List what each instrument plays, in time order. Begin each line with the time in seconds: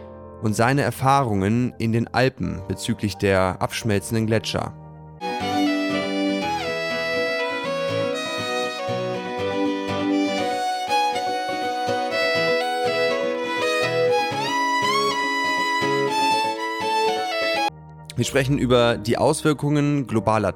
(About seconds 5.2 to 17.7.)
Already playing: fiddle G#5
5.27 twelve-string acoustic guitar B3 D#4 F#4
5.40 twelve-string acoustic guitar G2 D3 G3 B3 D4 G4, fiddle F#5
5.52 twelve-string acoustic guitar B3 D4 G4
5.56 twelve-string acoustic guitar G3
5.63 twelve-string acoustic guitar G3 B3 D4 G4, fiddle E5
5.89 twelve-string acoustic guitar G2 D3 G3 B3 D4 G4
5.94 fiddle D5
6.02 twelve-string acoustic guitar G3 B3 D4 G4
6.26 twelve-string acoustic guitar B3 D4 G4
6.30 twelve-string acoustic guitar G3
6.41 twelve-string acoustic guitar E2 B2 E3 B3 E4 G#4, fiddle G#5
6.64 twelve-string acoustic guitar E3 B3 E4, fiddle E5
6.69 twelve-string acoustic guitar G#4
6.90 twelve-string acoustic guitar E2 B2 E3 B3 E4 G#4
7.13 twelve-string acoustic guitar E3 B3 C#4 E4
7.26 twelve-string acoustic guitar B3 C#4 E4
7.39 fiddle B4
7.50 twelve-string acoustic guitar C#4 E4
7.54 twelve-string acoustic guitar B3
7.63 twelve-string acoustic guitar E3 B3 C#4 E4, fiddle C#5
7.88 twelve-string acoustic guitar A2 E3 B3 C#4 E4
8.01 twelve-string acoustic guitar B3 C#4 E4
8.14 fiddle D#5
8.25 twelve-string acoustic guitar C#4 E4
8.29 twelve-string acoustic guitar B3
8.38 twelve-string acoustic guitar B2 F#3 B3 D#4 F#4
8.62 twelve-string acoustic guitar F#3 B3 D#4 F#4
8.79 fiddle C#5
8.87 twelve-string acoustic guitar B2 F#3 B3 D#4 F#4
9.13 twelve-string acoustic guitar F#3 B3 D#4 F#4, fiddle B4
9.25 twelve-string acoustic guitar B3 D#4 F#4
9.37 twelve-string acoustic guitar G2 D3 G3 B3 D4 G4
9.50 twelve-string acoustic guitar G3 B3 D4 G4
9.64 twelve-string acoustic guitar G3 B3 D4 G4
9.88 twelve-string acoustic guitar G2 D3 G3 B3 D4 G4
9.99 twelve-string acoustic guitar G3 B3 D4 G4
10.11 fiddle D5
10.25 twelve-string acoustic guitar G3 B3 D4 G4
10.38 twelve-string acoustic guitar B3 D#4 F#4 C#5, fiddle F#5
10.50 twelve-string acoustic guitar D#4 F#4 C#5
10.88 twelve-string acoustic guitar B3 D#4 F#4 C#5, fiddle G#5
11.12 twelve-string acoustic guitar B3 D#4 F#4 C#5, fiddle F#5
11.26 twelve-string acoustic guitar D#4 F#4 C#5
11.49 twelve-string acoustic guitar F#4 C#5
11.53 twelve-string acoustic guitar D#4
11.61 twelve-string acoustic guitar B3 D#4 F#4 C#5
11.87 twelve-string acoustic guitar B3 D#4 F#4 C#5
12.10 twelve-string acoustic guitar B3 D#4 F#4 C#5, fiddle E5
12.22 twelve-string acoustic guitar F#4 C#5
12.26 twelve-string acoustic guitar D#4
12.35 twelve-string acoustic guitar B2 E3 B3 E4 G#4 B4
12.47 twelve-string acoustic guitar B3 E4 G#4 B4
12.61 fiddle F#5
12.84 twelve-string acoustic guitar B2 E3 B3 E4 G#4 B4, fiddle E5
13.08 twelve-string acoustic guitar B3 E4 G#4 B4, fiddle C#5
13.20 twelve-string acoustic guitar B3 E4 G#4 B4
13.37 fiddle B4
13.44 twelve-string acoustic guitar B3 E4 G#4 B4
13.56 twelve-string acoustic guitar B3 E4 G#4 B4
13.62 fiddle D#5
13.82 twelve-string acoustic guitar B2 E3 B3 E4 G#4 B4, fiddle E5
14.05 twelve-string acoustic guitar B3 E4 G#4 B4
14.10 fiddle G#5
14.18 twelve-string acoustic guitar B3 E4 G#4 B4
14.30 twelve-string acoustic guitar C#3 G#3 C#4 E4 G#4 D#5, fiddle B5
14.44 twelve-string acoustic guitar C#4 E4 G#4 D#5
14.82 twelve-string acoustic guitar C#3 G#3 C#4 E4 G#4 D#5, fiddle C#6
15.07 twelve-string acoustic guitar C#4 E4 G#4 D#5, fiddle B5
15.19 twelve-string acoustic guitar C#4 E4 G#4 D#5
15.44 twelve-string acoustic guitar C#4 E4 G#4 D#5
15.57 twelve-string acoustic guitar C#4 E4 G#4 D#5
15.81 twelve-string acoustic guitar C#3 G#3 C#4 E4 G#4 D#5
16.07 twelve-string acoustic guitar C#4 E4 G#4 D#5, fiddle A5
16.18 twelve-string acoustic guitar C#4 E4 G#4 D#5
16.31 twelve-string acoustic guitar A3 E4 A4 C#5
16.44 twelve-string acoustic guitar E4 A4 C#5
16.58 fiddle B5
16.80 twelve-string acoustic guitar A3 E4 A4 C#5, fiddle A5
17.05 twelve-string acoustic guitar A3 E4 A4 C#5, fiddle F#5
17.16 twelve-string acoustic guitar A4 C#5
17.20 twelve-string acoustic guitar E4
17.31 fiddle E5
17.41 twelve-string acoustic guitar E4 A4 C#5
17.54 twelve-string acoustic guitar A3 E4 A4 C#5, fiddle G#5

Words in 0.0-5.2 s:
und seine Erfahrungen in den Alpen bezüglich der abschmelzenden Gletscher.